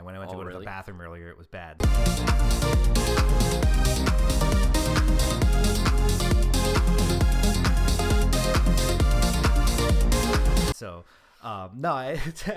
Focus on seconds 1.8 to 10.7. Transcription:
<<
  \new Staff \with { instrumentName = "Supersaw synth" } { \time 4/4 \key f \dorian \tempo 4 = 134 <d'' f''>8. r16 <d'' f''>8 r16 <bes' d''>8 r16 <aes' c''>4~ <aes' c''>16 r16 | <ees'' g''>8. r16 <c'' ees''>8 r16 <bes' d''>8 r16 <ees' c''>4~ <ees' c''>16 r16 | <aes' f''>8. r16 <aes' f''>8 r16 <f' d''>8 r16 <aes' c''>4~ <aes' c''>16 r16 | <f'' aes''>8. r16 <f'' aes''>8 r16 <aes' f''>8 r16 <c'' ees''>4~ <c'' ees''>16 r16 |
<d'' f''>8. r16 <d'' f''>8 r16 <bes' d''>8 r16 <aes' c''>4~ <aes' c''>16 r16 | }
  \new Staff \with { instrumentName = "Synth arpeggio sound" } { \clef bass \time 4/4 \key f \dorian d16 r16 f16 r16 bes16 d'16 r16 d16 f16 r16 bes16 r16 d'16 d16 r16 f16 | ees16 r16 g16 r16 c'16 ees'16 r16 ees16 g16 r16 ees'16 ees16 ees'16 ees'16 r16 ees''16 | f16 r16 aes16 r16 c'16 f'16 r16 f16 aes16 r16 c'16 r16 f'16 f16 r16 f'16 | f16 r16 aes16 r16 c'16 f'16 r16 f16 aes16 r16 c'16 r16 f'16 f16 r16 f'16 |
d16 r16 f16 r16 bes16 d'16 r16 d16 f16 r16 bes16 r16 d'16 d16 r16 d'16 | }
  \new Staff \with { instrumentName = "String section" } { \clef bass \time 4/4 \key f \dorian <d f bes f'>8 r16 <d f bes f'>8 <d f bes f'>8 <d f bes f'>8 r16 <d f bes f'>8 <d f bes f'>8 <d f bes f'>8 | <c ees g ees'>8 r16 <c ees g ees'>8 <c ees g ees'>8 <c ees g ees'>8 r16 <c ees g ees'>8 <c ees g ees'>8 <c ees g ees'>8 | <c f aes f'>8 r16 <c f aes f'>8 <c f aes f'>8 <c f aes f'>8 r16 <c f aes f'>8 <c f aes f'>8 <c f aes f'>8 | <c f aes f'>8 r16 <c f aes f'>8 <c f aes f'>8 <c f aes f'>8 r16 <c f aes f'>8 <c f aes f'>8 <c f aes f'>8 |
<d f bes f'>8 r16 <d f bes f'>8 <d f bes f'>8 <d f bes f'>8 r16 <d f bes f'>8 <d f bes f'>8 <d f bes f'>8 | }
  \new Staff \with { instrumentName = "Analog synth bass" } { \clef bass \time 4/4 \key f \dorian r16 bes,,16 bes,,16 bes,,16 r16 bes,,16 bes,,16 bes,,16 r16 bes,,16 bes,,16 bes,,16 r16 bes,,16 bes,,16 bes,,16 | r16 c,16 c,16 c,16 r16 c,16 c,16 c,16 r16 c,16 c,16 bes,,16 r16 c,16 c,16 bes,,16 | r16 f,,16 f,,16 f,,16 r16 f,,16 f,,16 f,,16 r16 f,,16 f,,16 f,,16 r16 f,,16 f,,16 f,,16 | r16 f,,16 f,,16 f,,16 r16 f,,16 f,,16 f,,16 r16 f,,16 f,,16 f,,16 r16 f,,16 f,,16 f,,16 |
r16 bes,,16 bes,,16 bes,,16 r16 bes,,16 bes,,16 bes,,16 r16 bes,,16 bes,,16 bes,,16 r16 bes,,16 bes,,16 bes,,16 | }
  \new DrumStaff \with { instrumentName = "Drums" } \drummode { \time 4/4 <hh bd tamb>16 hh16 <hho tamb>16 <hh tamb>16 <hc hh bd tamb>16 hh16 <hho tamb>16 <hh tamb>16 <hh bd tamb>16 hh16 <hho tamb>16 <hh tamb>16 <hc hh bd>16 hh16 <hho tamb toml>16 <hh tamb>16 | <hh bd>16 hh16 <hho tamb>16 <hh tamb>16 <hc hh bd toml>16 hh16 <hho bd tamb>16 <hh tamb>16 <hh bd tamb>16 hh16 <hho tamb>16 <hh tamb>16 <hc hh bd tamb>16 <hh toml>16 <hho tamb>16 <hh tamb>16 | <hh bd tamb>16 hh16 <hho tamb>16 <hh tamb>16 <hc hh bd>16 hh16 <hho tamb>16 <hh tamb>16 <hh bd tamb>16 hh16 <hho tamb>16 <hh tamb>16 <hc hh bd>16 hh16 <hho tamb toml>16 <hh tamb>16 | <hh bd>16 hh16 <hho tamb>16 <hh tamb>16 <hc hh bd tamb toml>16 hh16 <hho bd tamb>16 <hh tamb>16 <hh bd tamb>16 hh16 <hho tamb>16 <hh tamb>16 <hc hh bd>16 <hh toml>16 <hho tamb>16 <hh tamb>16 |
<hh bd tamb>16 hh16 <hho tamb>16 <hh tamb>16 <hc hh bd>16 hh16 <hho tamb>16 <hh tamb>16 <hh bd tamb>16 hh16 <hho tamb>16 <hh tamb>16 <hc hh bd>16 hh16 <hho tamb toml>16 <hh tamb>16 | }
>>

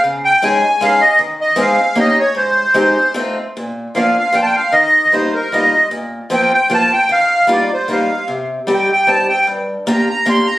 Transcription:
<<
  \new Staff \with { instrumentName = "Accordion" } { \time 3/4 \key aes \major \tempo 4 = 153 r8 g''8 aes''4 f''8 ees''8 | r8 ees''8 f''4 ees''8 des''8 | c''2 r4 | \key bes \major r4 f''8 f''8 g''32 a''32 g''16 f''8 |
ees''4 c''8 bes'8 ees''4 | r4 g''8 g''8 a''8 g''8 | f''4 d''8 c''8 f''4 | r4 g''8 g''8 a''8 g''8 |
r4 bes''8 bes''8 c'''8 bes''8 | }
  \new Staff \with { instrumentName = "Steel-string acoustic guitar" } { \time 3/4 \key aes \major des4 <aes des' ees' aes'>8 r8 <aes des' ees' aes'>8 r8 | ees4 <aes c' ees' aes'>8 r8 <bes des' ees' g'>8 r8 | aes,4 <aes c' ees' g'>8 r8 <a c' ees' f'>8 r8 | \key bes \major bes,4 <f bes d' f'>8 r8 <f bes d' f'>8 r8 |
ees4 <g bes ees' f'>8 r8 <g bes ees' f'>8 r8 | bes,4 <f bes c' f'>8 r8 <f bes c' f'>8 r8 | ees4 <g bes ees' f'>8 r8 <g bes ees' f'>8 r8 | c4 <g c' ees' g'>8 r8 <g c' ees' g'>8 r8 |
g,4 <bes d' f' g'>8 r8 <bes d' f' g'>8 r8 | }
>>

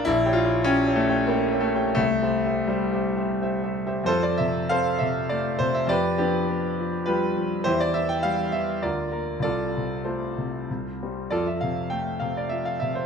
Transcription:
\new Staff \with { instrumentName = "Grand piano" } { \time 3/4 \key f \major \tempo 4 = 98 << { e'8 f'8 des'8 a8 bes8 a8 | a4 g4 r4 | <f' a' c''>16 d''16 e''8 <a' c'' f''>8 e''8 d''8 c''16 e''16 | <g' b' d''>8 <b d' g'>4. <f' g' b'>4 |
<e' g' c''>16 d''16 e''16 g''16 f''8 e''8 <f' bes' d''>8 bes'8 | <f' a' d''>4 <f' a' c''>4. r8 | <f' a' d''>16 e''16 f''8 g''8 f''16 d''16 e''16 f''16 e''16 c''16 | } \\ { \tuplet 3/2 { bes,,8 <g' des'' g''>8 <g' des'' g''>8 <g' des'' g''>8 <g' des'' g''>8 <g' des'' g''>8 <g' des'' g''>8 <g' des'' g''>8 <g' des'' g''>8 } | \tuplet 3/2 { c,8 <g' c'' e''>8 <g' c'' e''>8 <g' c'' e''>8 <g' c'' e''>8 <g' c'' e''>8 <g' c'' e''>8 <g' c'' e''>8 <g' c'' e''>8 } | f,8 c8 c'8 c8 a8 c8 | f,8 f8 b8 f8 g8 f8 |
e,8 e8 g8 e8 d,8 bes8 | c,8 c8 a8 c8 c,8 <g c'>8 | f,8 c8 a8 c8 f8 c8 | } >> }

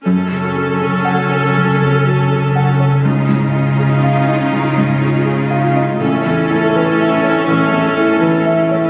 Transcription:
<<
  \new Staff \with { instrumentName = "Grand piano" } { \time 4/4 \key fis \dorian \tempo 4 = 81 \tuplet 3/2 { fis,8 cis8 fis'8 a'8 fis''8 cis''8 fis,8 cis8 fis'8 a'8 fis''8 cis''8 } | \tuplet 3/2 { cis,8 gis,8 eis'8 gis'8 eis''8 dis''8 cis,8 gis,8 eis'8 gis'8 eis''8 dis''8 } | \tuplet 3/2 { a,,8 e,8 e'8 b'8 e''8 cis''8 a,,8 e,8 e'8 b'8 e''8 cis''8 } | }
  \new Staff \with { instrumentName = "Viola section" } { \time 4/4 \key fis \dorian <cis' a'>1 | <dis' eis'>1 | <cis' a'>1 | }
  \new Staff \with { instrumentName = "Harp" } { \time 4/4 \key fis \dorian fis,8 fis'8 cis8 fis'8 cis8 fis'8 cis8 fis'8 | cis8 eis'8 cis'8 eis'8 cis'8 eis'8 cis'8 eis'8 | a,8 e'8 e8 e'8 e8 e'8 e8 e'8 | }
  \new Staff \with { instrumentName = "Cello section" } { \clef bass \time 4/4 \key fis \dorian fis,1 | cis1 | a,1 | }
>>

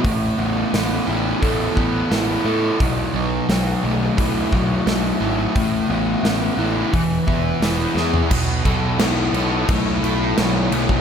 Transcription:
<<
  \new Staff \with { instrumentName = "Distorted electric guitar" } { \time 4/4 \key a \lydian \tempo 4 = 87 a8 b8 b8 e'8 a'8 b8 e'8 a'8 | b,8 fis8 fis8 a8 e'8 fis8 a8 e'8 | a8 b8 b8 e'8 e8 b8 e'8 gis'8 | b,8 a'8 e'8 a'8 a8 e'8 fis8 a8 | }
  \new Staff \with { instrumentName = "Picked electric bass" } { \clef bass \time 4/4 \key a \lydian a,,8 a,,8 a,,8 a,,8 a,,8 a,,8 a,,8 a,8 | b,,8 b,,8 b,,8 b,,8 b,,8 b,,8 b,,8 gis,,8 | a,,8 a,,8 a,,8 a,,8 e,,8 e,,8 e,,8 e,8 | b,,8 b,,8 b,,8 b,,8 b,,8 b,,8 b,,8 b,,8 | }
  \new DrumStaff \with { instrumentName = "Drums" } \drummode { \time 4/4 <hho bd>4 <hho sn>4 <hho bd>8 bd8 <hho sn>4 | <hho bd>4 <hho sn>4 <hho bd>8 bd8 <hho sn>4 | <hho bd>4 <hho sn>4 <hho bd>8 bd8 <hho sn>8 sn16 tomfh16 | <cymc bd>8 <cymc bd>8 <cymc sn>8 cymc8 <cymc bd>8 cymc8 <cymc sn>8 cymc16 bd16 | }
>>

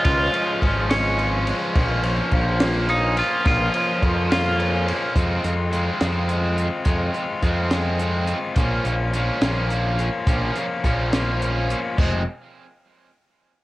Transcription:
<<
  \new Staff \with { instrumentName = "Glockenspiel" } { \time 6/8 \key f \minor \tempo 4. = 70 f'''4. des'''4 r8 | r2 ees'''8 f'''8 | f'''4. f'''4 r8 | r2. |
r2. | r2. | r2. | r2. | }
  \new Staff \with { instrumentName = "Clean electric guitar" } { \time 6/8 \key f \minor f'4. des'4 r8 | r2 ees'8 f'8 | f'4. f'4 r8 | r2. |
r2. | r2. | r2. | r2. | }
  \new Staff \with { instrumentName = "Overdriven electric guitar" } { \time 6/8 \key f \minor <f aes des' f'>8 <aes des' f'>8 <f aes des' f'>8 <aes des' f'>8 <f aes des' f'>8 <aes des' f'>8 | <f bes des' f'>8 <bes des' f'>8 <f bes des' f'>8 <bes des' f'>8 <f bes des' f'>8 <bes des' f'>8 | <f bes des' f'>8 <bes des' f'>8 <f bes des' f'>8 <bes des' f'>8 <f bes des' f'>8 <bes des' f'>8 | <aes c' f'>8 <c' f'>8 <aes c' f'>8 <aes c' f'>4 <c' f'>8 |
<aes c' f'>8 <c' f'>8 <aes c' f'>8 <aes c' f'>4 <c' f'>8 | <f bes des' f'>8 <bes des' f'>8 <f bes des' f'>8 <f bes des' f'>4 <bes des' f'>8 | <f bes des' f'>8 <bes des' f'>8 <f bes des' f'>8 <f bes des' f'>4 <bes des' f'>8 | <f aes c'>8 r2 r8 | }
  \new Staff \with { instrumentName = "Distorted electric guitar" } { \clef bass \time 6/8 \key f \minor <f aes des'>8 f8 f8 aes8 des'8 aes8 | f8 f8 f8 bes8 des'8 bes8 | f8 f8 f8 bes8 des'8 bes8 | <f aes c'>8 r8 <f aes c'>8 <f aes c'>8 <f aes c'>8 r8 |
<f aes c'>8 r8 <f aes c'>8 <f aes c'>8 <f aes c'>8 r8 | <f bes des'>8 r8 <f bes des'>8 <f bes des'>8 <f bes des'>8 r8 | <f bes des'>8 r8 <f bes des'>8 <f bes des'>8 <f bes des'>8 r8 | <f aes c'>8 r2 r8 | }
  \new Staff \with { instrumentName = "Picked electric bass" } { \clef bass \time 6/8 \key f \minor des,8 r8 aes,,2 | bes,,4 bes,,2 | bes,,8 r8 f,2 | f,8 f,4 f,4. |
f,8 r8 f,2 | bes,,8 bes,,4 bes,,4. | bes,,8 r8 bes,,2 | f,,8 r2 r8 | }
  \new DrumStaff \with { instrumentName = "Drums" } \drummode { \time 6/8 <bd cymr>8 cymr8 <bd cymr>8 <cymr sn>8 cymr8 cymr8 | <bd cymr>8 cymr8 <bd cymr>8 <cymr sn>8 cymr8 cymr8 | <bd cymr>8 cymr8 <bd cymr>8 <cymr sn>8 cymr8 cymr8 | <hh bd>8 hh8 hh8 <hh sn>8 hh8 hh8 |
<hh bd>8 hh8 <hh bd>8 <hh sn>8 hh8 hh8 | <hh bd>8 hh8 hh8 <hh sn>8 hh8 hh8 | <hh bd>8 hh8 <hh bd>8 <hh sn>8 hh8 hh8 | <cymc bd>4. r4. | }
>>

